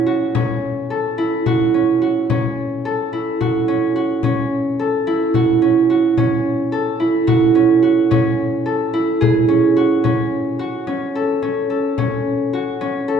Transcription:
Already playing: C#4 E4 A4
0.06 F#4
0.35 C#4, frame drum
0.90 A4, frame drum
1.18 E4
1.46 F#4, frame drum
1.74 C#4
2.02 F#4
2.30 C#4, frame drum
2.85 A4, frame drum
3.13 E4, frame drum
3.41 F#4, frame drum
3.68 C#4
3.96 F#4
4.23 C#4, frame drum
4.79 A4
5.07 E4
5.34 F#4, frame drum
5.62 C#4
5.90 F#4
6.17 C#4, frame drum
6.72 A4
7.00 E4, frame drum
7.27 F#4, frame drum
7.55 C#4
7.82 F#4
8.11 C#4, frame drum
8.66 A4, frame drum
8.94 E4
9.21 G#4, frame drum
9.48 C#4
9.76 F#4, frame drum
10.04 C#4, frame drum
10.59 F#4
10.87 C#4, frame drum
11.15 A4
11.42 C#4, frame drum
11.70 A4
11.98 C#4, frame drum
12.53 F#4
12.81 C#4, frame drum
13.08 A4

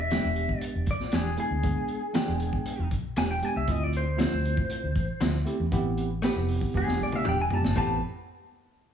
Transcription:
Already playing: E1 E5
0.10 E3 G#3 B3 D4 G4, snare, closed hi-hat
0.24 E1
0.36 closed hi-hat
0.49 kick
0.60 D5, closed hi-hat
0.75 E1
0.86 B1, kick, closed hi-hat
0.91 D5
1.00 snare
1.12 E1 E3 G#3 D4 G4 G#4, snare, closed hi-hat
1.37 G#3 B3 D4 E4 G#4, closed hi-hat
1.50 D2
1.63 G#3 B3 D4 G#4, kick, closed hi-hat
1.88 closed hi-hat
2.13 E3 G#3 B3 D4 G4 G5, snare, closed hi-hat
2.28 E1
2.40 closed hi-hat
2.53 kick
2.66 closed hi-hat
2.79 E1
2.91 B1, kick, closed hi-hat
3.16 E1 E3 G#3 D4 G4 G#5, snare, closed hi-hat
3.31 G5
3.42 G#3 B3 D4 G4 G#5, closed hi-hat
3.56 C#2 E5
3.68 D2 A3 C4 E4 F4 D#5, kick, closed hi-hat
3.84 D5
3.93 C5, closed hi-hat
4.17 D3 F3 A3 C4 E4 F4, snare, closed hi-hat
4.23 C5
4.33 D2
4.45 closed hi-hat
4.57 kick
4.70 closed hi-hat
4.84 D2
4.96 A1, kick, closed hi-hat
5.21 D2 D3 F3 C4 E4, snare, closed hi-hat
5.45 A3 C4 E4 G4, closed hi-hat
5.60 E2
5.72 A1 B3 C4 E4 G4, kick, closed hi-hat
5.98 closed hi-hat
6.22 A3 B3 C4 E4 G4 B4, snare, closed hi-hat
6.36 F1
6.48 open hi-hat
6.61 kick
6.74 E1 G#3 B3 D4 G4 G#4, kick
6.86 E1, snare
6.99 B1
7.03 D5
7.12 E5, mid tom
7.24 E1 E3 G#3 D4 G4, mid tom
7.29 G5
7.41 G#5
7.50 G#3 B3 D4 G4 A5, floor tom
7.63 G1, snare
7.76 A1 A3 B3 C4 E4 G4 B4 A5, kick

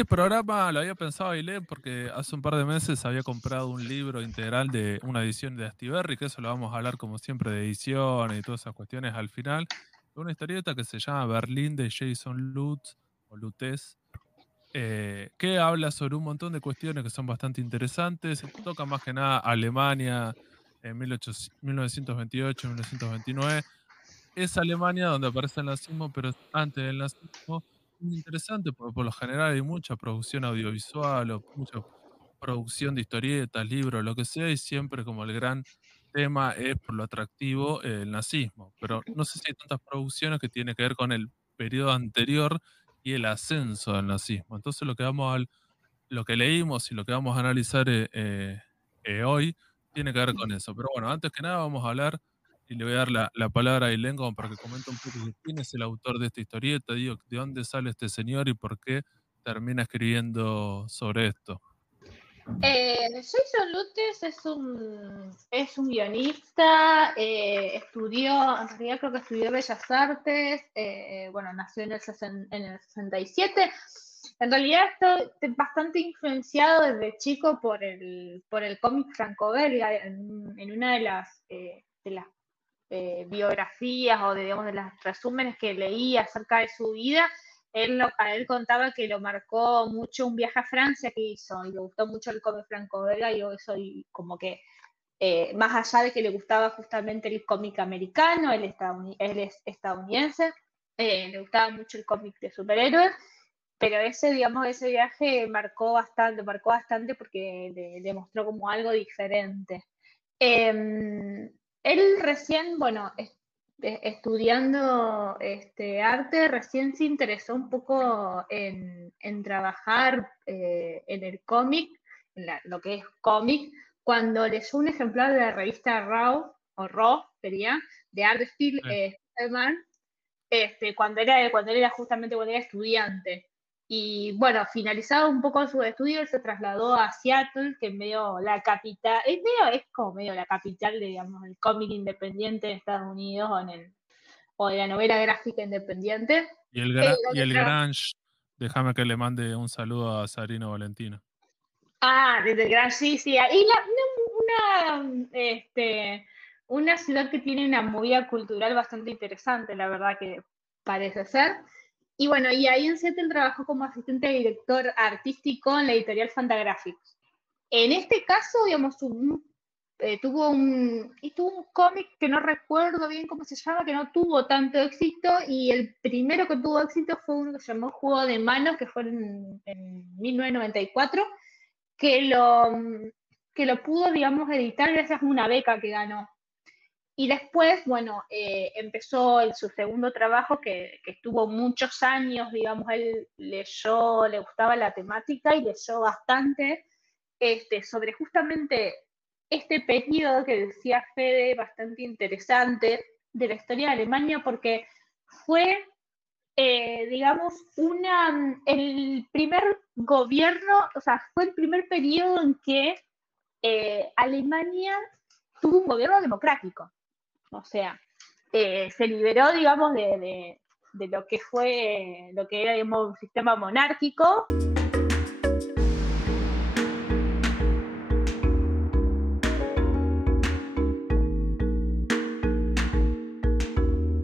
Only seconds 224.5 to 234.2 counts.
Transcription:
Already playing: D#2 C#4 D#4 F#4 A#4
224.60 shaker
224.76 snare, high timbale
224.93 D#2 C#4 D#4 F#4 A#4, cross-stick, shaker
225.10 snare, clap, closed hi-hat, shaker
225.26 shaker
225.43 C#2 C#4 D#4 F#4 A#4 C#5, shaker
225.61 shaker
225.77 G#1 A#3 D#4 G#4 A#4, kick, downlifter
226.27 A#1 A#3 D#4 G#4 A#4, kick
226.77 A#3 D#4 G#4 A#4, snare, clap
227.10 A#1 A#3 D#4 G#4 A#4, kick
227.44 snare, clap
227.60 G#1 A#3 D#4 G#4 A#4, kick
228.10 A#3 D#4 G#4 A#4, kick
228.27 snare
228.43 D#2 C#4 D#4 F#4 A#4, kick
228.93 C#2 C#4 D#4 F#4 A#4, kick
229.43 C#4 D#4 F#4 A#4 D#5, kick, snare, clap
229.60 G#4 C#5
229.77 D#2 C#4 D#4 F4 F#4 A#4, kick
229.94 C#4 F#4
230.27 D#2 C#4 D#4 F#4 A#4, kick
230.44 snare, clap
230.77 C#2 C#4 D#4 F#4 A#4
231.10 G#1 A#3 D#4 G#4 A#4, kick
231.60 A#1 A#3 D#4 G#4 A#4, kick
232.10 A#3 D#4 G#4 A#4, snare, clap
232.43 A#1 A#3 D#4 G#4 A#4, kick
232.77 snare, clap
232.93 G#1 A#3 D#4 G#4 A#4, kick
233.43 A#3 D#4 G#4 A#4, kick
233.60 snare
233.77 D#2 C#4 D#4 F#4 A#4, kick

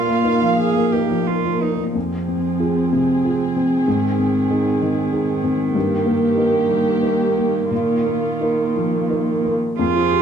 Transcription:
Already playing: A#2 A#3 F4 F5
0.07 A#3
0.24 D#4 A#4
0.42 F3
0.58 G#4
0.76 A#3
0.93 D#4 G4 A#4
1.11 F3
1.28 A#3 F4
1.45 F3
1.61 D#4 A#4
1.79 A#3
1.93 F2 F3 C4 G#4
2.28 C4
2.60 F4 G#4
2.92 C3
3.24 F4 G#4
3.56 C4
3.88 G#2 D#3
4.19 C4
4.50 D#4 G#4
4.82 D#3
5.12 D#4 G#4
5.44 C4
5.75 G2 A#3 G4
6.06 A#3
6.37 D#4 A#4
6.69 G3
7.02 D#4 A#4
7.37 A#3
7.71 A#2 D#3 F4
8.06 A#3
8.41 D#4 A#4
8.76 F3
9.10 D#4 A#4
9.45 A#3
9.79 F2 F4 G#4 C5
9.96 F4
10.12 G4

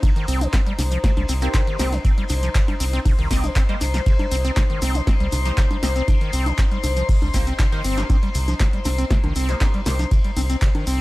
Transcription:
Already playing: D#4 C5 A#5
0.03 C3, kick, closed hi-hat, ride, high conga, shekere
0.16 D#3, closed hi-hat
0.28 C2 C4, open hi-hat, ride, shekere
0.41 D#3, closed hi-hat, high conga, shekere
0.53 C4, kick, snare, clap, closed hi-hat, ride, shekere
0.67 G3, closed hi-hat
0.79 C2 C3, snare, open hi-hat, ride, high conga, shekere
0.91 F3, closed hi-hat, shekere
1.04 C3, kick, snare, closed hi-hat, ride, shekere
1.12 C6
1.17 C2 G3, closed hi-hat, high conga
1.29 C2 C4, open hi-hat, ride, shekere
1.41 A#3 C4 D#4 G4 C5, closed hi-hat, shekere
1.54 C3, kick, snare, clap, closed hi-hat, ride, high conga, shekere
1.67 D#3, closed hi-hat
1.79 C2 A#3 C4 D#4 G4 C5, snare, open hi-hat, ride, shekere
1.92 D#3, snare, closed hi-hat, high conga, shekere
2.04 C4, kick, closed hi-hat, ride, shekere
2.18 G3, closed hi-hat
2.29 C2 C3, open hi-hat, ride, high conga, shekere
2.43 F3, closed hi-hat, shekere
2.55 C3, kick, snare, clap, closed hi-hat, ride, shekere
2.68 G3, closed hi-hat, high conga
2.80 C2 C4, open hi-hat, ride, shekere
2.93 C4, closed hi-hat, shekere
3.05 C3, kick, closed hi-hat, open hi-hat, high conga, shekere
3.19 C2 D#3, closed hi-hat
3.30 C2 A#3 C4 D#4 G4 D#5, kick, snare, open hi-hat, ride, shekere
3.44 D#3, closed hi-hat, ride, high conga, shekere
3.56 C4, kick, snare, clap, closed hi-hat, ride, shekere
3.69 G3 A#3 D#4 G4 C5, closed hi-hat
3.81 C2 C3, open hi-hat, ride, high conga, shekere
3.94 F3, snare, closed hi-hat, shekere
4.06 C3, kick, closed hi-hat, ride, shekere
4.19 G3, closed hi-hat, high conga
4.31 C2 C4, open hi-hat, ride, shekere
4.45 C4, closed hi-hat, shekere
4.56 C3, kick, snare, clap, closed hi-hat, high conga, shekere
4.70 D#3, closed hi-hat
4.82 C2 C4, snare, open hi-hat, ride, shekere
4.94 D#3, closed hi-hat, high conga, shekere
5.07 C4, kick, snare, closed hi-hat, ride, shekere
5.20 C2 G3, closed hi-hat
5.32 C2 C3, open hi-hat, ride, high conga, shekere
5.45 F3 A#3 D#4 G4 C5, closed hi-hat, shekere
5.57 C3, kick, snare, clap, closed hi-hat, ride, shekere
5.71 G3, closed hi-hat, high conga
5.83 C2 A#3 C4 D#4 G4 C5, snare, open hi-hat, ride, shekere
5.96 C4, snare, closed hi-hat, shekere
6.08 C3, kick, closed hi-hat, ride, high conga, shekere
6.21 D#3, closed hi-hat
6.33 C2 C4, open hi-hat, ride, shekere
6.46 D#3, closed hi-hat, high conga, shekere
6.58 C4, kick, snare, clap, closed hi-hat, ride, shekere
6.71 G3, closed hi-hat
6.84 C2 C3, open hi-hat, ride, high conga, shekere
6.96 F3, closed hi-hat, shekere
7.09 C3, kick, closed hi-hat, open hi-hat, shekere
7.22 C2 G3, closed hi-hat, high conga
7.34 C2 A#3 C4 D#4 G4 C5, kick, snare, open hi-hat, ride, shekere
7.47 C4, closed hi-hat, ride, shekere
7.59 C3, kick, snare, clap, closed hi-hat, ride, high conga, shekere
7.72 D#3 A#3 D#4 G4 C5, closed hi-hat
7.84 G1 C4, open hi-hat, ride, shekere
7.97 D#3 A#3 D#4 G4 C5, snare, closed hi-hat, high conga, shekere
8.09 C4, kick, closed hi-hat, ride, high conga, shekere
8.23 G3, closed hi-hat
8.34 C2 C3, open hi-hat, ride, shekere
8.48 F3, closed hi-hat, high conga, shekere
8.60 C3, kick, snare, clap, closed hi-hat, ride, shekere
8.73 G3, closed hi-hat
8.85 C2 C4, snare, open hi-hat, ride, high conga, shekere
8.98 C4, closed hi-hat, shekere
9.10 C3, kick, snare, closed hi-hat, ride, shekere
9.24 C2 D#3, closed hi-hat, high conga
9.36 C2 C4, open hi-hat, ride, shekere
9.49 D#3 A#3 D#4 G4 C5, closed hi-hat, shekere
9.61 C4, kick, snare, clap, closed hi-hat, ride, high conga, shekere
9.74 G3, closed hi-hat
9.86 C2 C3 A#3 D#4 G4 C5, snare, open hi-hat, ride, shekere
9.99 F3, snare, closed hi-hat, high conga, shekere
10.11 C3, kick, closed hi-hat, ride, shekere
10.24 G3, closed hi-hat
10.36 C2 C4, open hi-hat, ride, high conga, shekere
10.50 C4, closed hi-hat, shekere
10.61 C3, kick, snare, clap, closed hi-hat, ride, shekere
10.75 D#3, closed hi-hat, high conga
10.87 C2 C4, open hi-hat, ride, shekere

